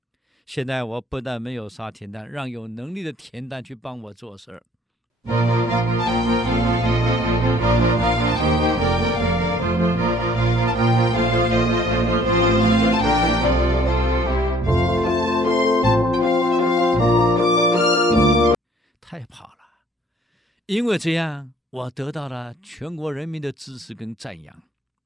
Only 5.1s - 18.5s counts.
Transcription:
5.27 double bass section A#1, cello section A#2, viola section F3 A#3, violin section F4 A#4 D5
5.47 viola section F3 A#3, violin section F4 A#4
5.66 double bass section A#1, cello section A#2, viola section F3 A#3, violin section F4 A#4 F5
5.86 viola section F3 A#3, violin section F4 A#4
5.99 violin section A5
6.05 double bass section A#1, cello section A#2, viola section F3 A#3, violin section F4 A#4 G5
6.24 viola section F3 A#3, violin section F4 A#4
6.45 double bass section A#1, cello section A#2, viola section F3 C4, violin section F4 A4 F5
6.64 viola section F3 C4, violin section F4 A4
6.82 double bass section A#1, cello section A#2, viola section F3 C4, violin section F4 A4 D#5
7.02 viola section F3 C4, violin section F4 A4
7.21 double bass section A#1, cello section A#2, viola section F3 C4, violin section F4 A4
7.41 viola section F3 C4, violin section F4 A4
7.60 double bass section A#1, cello section A#2, viola section F3 D4, violin section F4 A#4 D5
7.79 viola section F3 D4, violin section F4 A#4
7.99 double bass section A#1, cello section A#2, viola section F3 D4, violin section F4 A#4 F5
8.17 viola section F3 D4, violin section F4 A#4
8.29 violin section A5
8.38 double bass section D#2, cello section D#2, viola section D#3 D#4, violin section G4 C5 G5
8.58 viola section D#3 D#4, violin section G4 C5
8.78 double bass section F1, cello section F2, viola section D3 A#3, violin section A#4 D5 G5
8.97 viola section D3 A#3, violin section A#4 D5
9.17 double bass section F1, cello section F2, viola section D3 A#3, violin section A#4 D5 F5
9.38 viola section D3 A#3, violin section A#4 D5
9.57 double bass section F1, cello section F2, viola section F3 A3, violin section F4 C5
9.77 viola section F3 A3, violin section F4 C5
9.97 double bass section A#1, cello section A#2, viola section F3 A#3, violin section F4 A#4 D5
10.17 viola section F3 A#3, violin section F4 A#4
10.36 double bass section A#1, cello section A#2, viola section F3 A#3, violin section F4 A#4 F5
10.55 viola section F3 A#3, violin section F4 A#4
10.67 violin section A5
10.74 double bass section A#1, cello section A#2, viola section F3 A#3, violin section F4 A#4 G5
10.93 viola section F3 A#3, violin section F4 A#4
11.12 double bass section A#1, cello section A#2, viola section F3 A3, violin section F4 C5 F5
11.31 viola section F3 A3, violin section F4 C5
11.50 double bass section A#1, cello section A#2, viola section F3 A3, violin section F4 C5 D#5
11.68 viola section F3 A3, violin section F4 C5
11.86 double bass section A#1, cello section A#2, viola section F3 A3, violin section F4 C5
12.06 viola section F3 A3, violin section F4 C5
12.24 double bass section A1, cello section A2, viola section F3 C4, violin section F4 C5
12.62 viola section F3 C4, violin section F4 C5 F5
12.82 viola section E3
12.93 violin section A5
13.02 double bass section A#1, cello section A#2, viola section D3 D4, violin section G4 A#4 G5
13.22 viola section E3
13.43 double bass section C2, cello section C3, viola section F3 C4, violin section F4 A4 D5
13.85 viola section F3 C4, violin section F4 A4 C5
14.25 double bass section C2, cello section C3, viola section G3 C4, violin section E4 G4
14.66 double bass section F1, cello section F2, timpani F2, bassoon A3, french horn section A3 C4, clarinet F4, cor anglais C5, violin section F5
14.87 bassoon A3, clarinet F4, cor anglais C5
15.04 viola section F3 F4, bassoon A3, violin section F4 A4 A5, clarinet F4, cor anglais C5
15.25 bassoon A3, clarinet F4, cor anglais C5
15.45 viola section F3 F4, bassoon A3, violin section F4 A4 C6, clarinet F4, cor anglais C5
15.64 bassoon A3, clarinet F4, cor anglais C5
15.83 double bass section A1, cello section A2, french horn section F3, bassoon C4, clarinet F4, cor anglais C5, violin section A5
16.02 bassoon C4, clarinet F4, cor anglais C5
16.13 violin section G5
16.22 viola section F3 F4, bassoon C4, violin section F4 C5 F5, clarinet F4, cor anglais C5
16.41 bassoon C4, clarinet F4, cor anglais C5
16.53 violin section E5
16.60 viola section F3 F4, bassoon C4, clarinet F4, violin section F4 C5 F5, cor anglais C5
16.80 bassoon C4, clarinet F4, cor anglais C5
16.99 double bass section A#1, cello section A#2, bassoon A#3, french horn section D4, clarinet F4, cor anglais D5, violin section A#5
17.18 bassoon A#3, clarinet F4, cor anglais D5
17.37 viola section F3 F4, bassoon A#3, clarinet F4, violin section A#4 D5 D6, cor anglais D5
17.57 bassoon A#3, clarinet F4, cor anglais D5
17.75 viola section F3 F4, bassoon A#3, clarinet F4, violin section A#4 D5 F6, cor anglais D5
17.96 bassoon A#3, clarinet F4, cor anglais D5
18.14 double bass section D2, cello section D2, french horn section A#3, bassoon A#3, clarinet F4, cor anglais D5, violin section D6
18.34 bassoon A#3, clarinet F4, cor anglais D5
18.46 violin section C6
18.52 violin section A#4

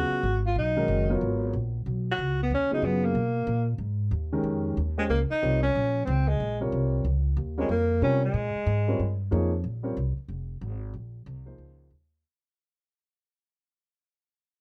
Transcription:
Already playing: upright piano C#3 F#3 B3 F4 G#4, tenor saxophone F#4
0.11 muted upright bass stroke
0.23 upright bass G#1
0.46 tenor saxophone F4
0.55 upright bass B1, tenor saxophone D#4
0.76 upright piano D#3 G#3 C#4 F#4 A#4
0.88 upright bass F#1
1.09 upright piano F#3 B3 F4 A#4 C#5
1.21 upright bass G#1
1.53 upright bass A#1
1.86 upright bass B1
2.12 tenor saxophone F#4
2.18 upright bass C#2
2.43 tenor saxophone B3
2.50 upright bass D#2
2.54 tenor saxophone C#4
2.71 upright piano C#3 F#3 B3 F4 G#4, tenor saxophone D#4, muted upright bass stroke
2.82 upright bass F#2, tenor saxophone B3
3.05 tenor saxophone A#3
3.15 upright bass B2
3.47 upright bass A#2
3.78 upright bass G#2
4.11 upright bass D#2
4.32 upright piano D#3 G#3 C#4 G4 A#4
4.43 upright bass F2
4.77 upright bass D#2
4.98 upright piano G#3 C#4 G4 C5 D#5, tenor saxophone G#3
5.09 upright bass C#2, tenor saxophone A#3
5.31 tenor saxophone D#4
5.42 upright bass C2, upright piano G3 C4 F4 A#4 C#5
5.63 tenor saxophone C#4
5.75 upright bass A#1
6.05 upright bass C#2, tenor saxophone C4
6.28 tenor saxophone G#3
6.40 upright bass A#1
6.60 upright piano C3 G3 F4 A#4 C#5
6.72 upright bass C2
7.05 upright bass C#2
7.37 upright bass D#2
7.58 upright piano G3 C4 F4 A#4 C#5, tenor saxophone G#3
7.69 upright bass F2, tenor saxophone A#3
8.02 upright bass C3, upright piano G3 C4 F4 A#4 C#5, tenor saxophone C#4
8.25 tenor saxophone G#3
8.34 upright bass A#2
8.55 muted upright bass stroke
8.66 upright bass G#2
8.88 upright piano G3 C4 F4 A#4 C#5
8.99 upright bass G2
9.31 upright bass F2, upright piano F3 A#3 D#4 G#4 C#5
9.64 upright bass A#1
9.83 upright piano G3 C4 F4 A#4 C#5
9.97 upright bass C2
10.18 muted upright bass stroke
10.28 upright bass F1
10.61 upright bass G#1
10.94 upright bass A#1
11.26 upright bass C2
11.46 upright piano F3 A#3 D#4 G#4 C5
11.58 upright bass C#2
11.90 upright bass D#2

